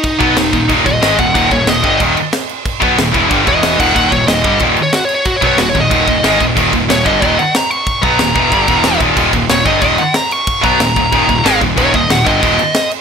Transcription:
<<
  \new Staff \with { instrumentName = "Lead electric guitar" } { \time 4/4 \tempo 4 = 184 ees'2 r8 ees''4 ges''8 | ges''8 des''8 ees''4 r2 | r2 r8 ees''4 ges''8 | ges''8 des''8 ees''4 \tuplet 3/2 { r4 des''8 ges'8 des''8 des''8 } |
\tuplet 3/2 { ges'8 des''8 des''8 ges'8 des''8 ees''8~ } ees''4. r8 | r4 des''8 ees''8 ees''8 ges''8 bes''8 des'''8~ | des'''8 bes''2. r8 | r4 des''8 ees''8 ees''8 ges''8 bes''8 des'''8~ |
des'''8 bes''2. r8 | des''8 ees''8 ges''8 ees''2 r8 | }
  \new Staff \with { instrumentName = "Distorted electric guitar" } { \clef bass \time 4/4 r8 <ces ges ces'>8 <ees, bes,>8 <ees, bes,>8 <ees, bes, ees>8 <ees, bes,>8 <aes, ees aes>8 <ees, bes,>8 | <ees, bes, ees>8 <ees, bes,>8 <ees, bes,>8 <g, d g>8 <ees, bes, ees>8 r4. | r8 <ces ges ces'>8 <ees, bes,>8 <fes, ces fes>8 <g, d g>8 <e, b, e>4 <ees, bes, ees>8 | <ees, bes, ees>8 <ees, bes,>8 <ees, bes,>8 <g, d g>8 <ees, bes, ees>8 r4. |
r8 <ces ges ces'>8 <ees, bes,>8 <ees, bes,>8 <ees, bes, ees>8 <ees, bes,>8 <aes, ees aes>8 <ees, bes,>8 | <ees, bes, ees>8 <ees, bes,>8 <ees, bes,>8 <g, d g>8 <ees, bes, ees>8 r4. | r8 <ces ges ces'>8 <ees, bes,>8 <fes, ces fes>8 <g, d g>8 <e, b, e>4 <ees, bes, ees>8 | <ees, bes, ees>8 <ees, bes,>8 <ees, bes,>8 <g, d g>8 <ees, bes, ees>8 r4. |
r8 <ces ges ces'>8 <ees, bes,>8 <ees, bes,>8 <ees, bes, ees>8 <ees, bes,>8 <aes, ees aes>8 <ees, bes,>8 | <ees, bes, ees>8 <ees, bes,>8 <ees, bes,>8 <g, d g>8 <ees, bes, ees>8 r4. | }
  \new Staff \with { instrumentName = "Picked electric bass" } { \clef bass \time 4/4 r8 ces,8 ees,,8 ees,,8 ees,,8 ees,,8 aes,,8 ees,,8 | ees,,8 ees,,8 ees,,8 g,,8 ees,,8 r4. | r8 ces,8 ees,,8 fes,,8 g,,8 e,,4 ees,,8 | ees,,8 ees,,8 ees,,8 g,,8 ees,,8 r4. |
r8 ces,8 ees,,8 ees,,8 ees,,8 ees,,8 aes,,8 ees,,8 | ees,,8 ees,,8 ees,,8 g,,8 ees,,8 r4. | r8 ces,8 ees,,8 fes,,8 g,,8 e,,4 ees,,8 | ees,,8 ees,,8 ees,,8 g,,8 ees,,8 r4. |
r8 ces,8 ees,,8 ees,,8 ees,,8 ees,,8 aes,,8 ees,,8 | ees,,8 ees,,8 ees,,8 g,,8 ees,,8 r4. | }
  \new DrumStaff \with { instrumentName = "Drums" } \drummode { \time 4/4 <cymc bd>8 <cymc bd>8 <cymc sn>8 <cymc bd>8 <cymc bd>8 <cymc bd>8 <cymc sn>8 <cymc bd>8 | <cymc bd>8 <cymc bd>8 <cymc sn>8 <cymc bd>8 <cymc bd>8 cymc8 <cymc sn>8 cymc8 | <cymc bd>8 <cymc bd>8 <cymc sn>8 <cymc bd>8 <cymc bd>8 <cymc bd>8 <cymc sn>8 <cymc bd>8 | <cymc bd>8 <cymc bd>8 <cymc sn>8 <cymc bd>8 <cymc bd>8 cymc8 <cymc sn>8 cymc8 |
<cymc bd>8 <cymc bd>8 <cymc sn>8 <cymc bd>8 <cymc bd>8 <cymc bd>8 <cymc sn>8 <cymc bd>8 | <cymc bd>8 <cymc bd>8 <cymc sn>8 <cymc bd>8 <cymc bd>8 cymc8 <cymc sn>8 cymc8 | <cymc bd>8 <cymc bd>8 <cymc sn>8 <cymc bd>8 <cymc bd>8 <cymc bd>8 <cymc sn>8 <cymc bd>8 | <cymc bd>8 <cymc bd>8 <cymc sn>8 <cymc bd>8 <cymc bd>8 cymc8 <cymc sn>8 cymc8 |
<cymc bd>8 <cymc bd>8 <cymc sn>8 <cymc bd>8 <cymc bd>8 <cymc bd>8 <cymc sn>8 <cymc bd>8 | <cymc bd>8 <cymc bd>8 <cymc sn>8 <cymc bd>8 <cymc bd>8 cymc8 <cymc sn>8 cymc8 | }
>>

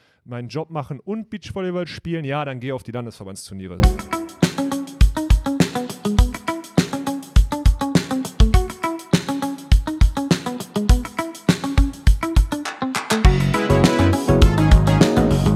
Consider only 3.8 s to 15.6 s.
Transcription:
<<
  \new Staff \with { instrumentName = "Tine electric piano" } { \time 4/4 \key gis \phrygian \tempo 4 = 102 r1 | r1 | r1 | r1 |
r8. <b e' fis' gis' cis''>8 r8 <b e' fis' gis' cis''>16 r4 <ais dis' fis' gis' cis''>8 r8 | }
  \new Staff \with { instrumentName = "Analog polysynth" } { \time 4/4 \key gis \phrygian r1 | r1 | r1 | r1 |
r8 <gis e' b'>16 <gis e' cis''>16 <gis e' b'>8 r8 <eis' a'>16 <dis cis' gis'>16 r16 <dis cis' gis'>16 r4 | }
  \new Staff \with { instrumentName = "Clean electric guitar" } { \time 4/4 \key gis \phrygian fis'16 r16 e'16 r8 cis'16 cis'16 r8 dis'16 r16 cis'16 r16 b16 r16 gis16 | b16 r16 e'16 r8 cis'16 cis'16 r8 d'16 r16 cis'16 r16 bis16 r16 a16 | fis'16 r16 e'16 r8 cis'16 cis'16 r8 dis'16 r16 cis'16 r16 b16 r16 gis16 | b16 r16 e'16 r8 cis'16 cis'16 r8 e'16 r16 d'16 r16 bis16 r16 a16 |
fis'16 r16 e'16 r8 cis'16 cis'16 r8 dis'16 r16 cis'16 r16 b16 r16 gis16 | }
  \new Staff \with { instrumentName = "Analog synth pad" } { \clef bass \time 4/4 \key gis \phrygian << { r1 | r1 | r1 | r1 |
<cis fis b e'>2 <cis fis ais dis'>2 | } \\ { r1 | r1 | r1 | r1 |
gis1 | } >> }
  \new Staff \with { instrumentName = "Slap bass" } { \clef bass \time 4/4 \key gis \phrygian r1 | r1 | r1 | r1 |
fis,,8 r16 fis,,16 r16 fis,16 r16 fis,,16 gis,,8 gis,,8 r16 a,,16 fis,,16 gis,,16 | }
  \new DrumStaff \with { instrumentName = "Drums" } \drummode { \time 4/4 <hh bd>16 hh16 hh16 hh16 sn16 hh16 hh16 hh16 <hh bd>16 hh16 <hh bd>16 hh16 sn16 hh16 hh16 hh16 | <hh bd>16 hh16 hh16 hh16 sn16 hh16 hh16 hh16 <hh bd>16 hh16 <hh bd>16 hh16 sn16 hh16 hh16 <hh bd>16 | <hh bd>16 hh16 hh16 hh16 sn16 hh16 hh16 hh16 <hh bd>16 hh16 <hh bd>16 hh16 sn16 hh16 hh16 hh16 | <hh bd>16 hh16 hh16 hh16 sn16 hh16 <hh bd>16 hh16 <hh bd>16 hh16 <hh bd>16 hh16 hc8 hc16 hc16 |
<cymc bd>16 hh16 hh16 hh16 sn16 hh16 hho16 hh16 <hh bd>16 hh16 <hh bd>16 hh16 sn16 hh16 hho16 hh16 | }
>>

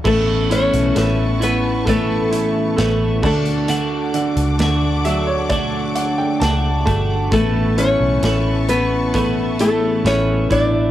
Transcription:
<<
  \new Staff \with { instrumentName = "String section" } { \time 4/4 \key a \mixolydian \tempo 4 = 66 <b' a'' cis'''>2.~ <b' a'' cis'''>8 <a' fis'' d'''>8~ | <a' fis'' d'''>1 | <b' a'' cis'''>1 | }
  \new Staff \with { instrumentName = "Nylon-string guitar" } { \time 4/4 \key a \mixolydian <a a'>8 <cis' cis''>4 <b b'>8 <a a'>4. <a a'>8~ | <a a'>8 r2. r8 | <a a'>8 <cis' cis''>4 <b b'>4 <a a'>8 <cis' cis''>8 <d' d''>8 | }
  \new Staff \with { instrumentName = "Upright piano" } { \time 4/4 \key a \mixolydian r1 | r4. e''16 cis''16 d''8 fis''16 g''16 a''8 a''8 | r1 | }
  \new Staff \with { instrumentName = "Upright piano" } { \time 4/4 \key a \mixolydian a8 e'8 a8 e'8 a8 e'8 a8 d'8 | d8 d8 d8 fis2 a8 | a8 e'8 a8 e'8 a8 e'8 a8 e'8 | }
  \new Staff \with { instrumentName = "Clean electric guitar" } { \time 4/4 \key a \mixolydian <a, e b cis' e'>4 <e b cis' e'>8 <b cis' e'>8 <a, e b cis' e'>4 <e b cis' e'>8 <a d' fis'>8 | <d a d' fis'>4 <d a d' fis'>8 <a d' fis'>8 <d a d' fis'>4 <a d' fis'>8 <a d' fis'>8 | <a, e b cis' e'>4 <e b cis' e'>4 <a, e b cis' e'>4 <e b cis' e'>8 <b e'>8 | }
  \new Staff \with { instrumentName = "Fingered electric bass" } { \clef bass \time 4/4 \key a \mixolydian a,,8. b,,16 a,,2 a,,8 d,8~ | d,8. cis,16 d,2 cis,8 g,,8 | a,,8. b,,16 a,,2 a,,8 a,,8 | }
  \new DrumStaff \with { instrumentName = "Drums" } \drummode { \time 4/4 <cymc bd>8 hh16 hh16 <hh sn>8 hh8 <hh bd>8 hh8 <hh sn>8 <cymc bd>16 hh16 | hh8 hh16 hh16 <hh sn>8 hh8 <hh bd>8 hh8 <hh sn>8 <hh bd>8 | <hh bd>8 hh8 <hh sn>8 hh8 <hh bd>8 hh8 <hh sn>8 <hh bd>8 | }
>>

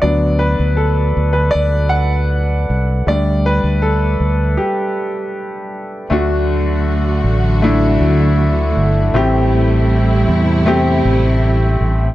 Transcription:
<<
  \new Staff \with { instrumentName = "Grand piano" } { \time 4/4 \key d \mixolydian \tempo 4 = 79 d''8 b'8 a'8. b'16 d''8 fis''4 r8 | d''8 b'8 a'4 g'4. r8 | <a d' fis'>2 <a d' e'>2 | <a c' g'>2 <a c' g'>2 | }
  \new Staff \with { instrumentName = "Grand piano" } { \clef bass \time 4/4 \key d \mixolydian <fis b d'>1 | <g a d'>4. r2 r8 | d4. r2 r8 | a,4. r2 r8 | }
  \new Staff \with { instrumentName = "String section" } { \clef bass \time 4/4 \key d \mixolydian << { r1 | r1 | <d fis fis'>1 | <c g e'>1 | } \\ { r1 | r1 | a1~ | a1 | } >> }
  \new Staff \with { instrumentName = "Fretless electric bass" } { \clef bass \time 4/4 \key d \mixolydian d,8. d,8. d,8 d,4. c,8 | d,8. d,8. d,8 r2 | d,4. a,,4 d,4 g,,8 | a,,4. e,4 a,,4 a,,8 | }
>>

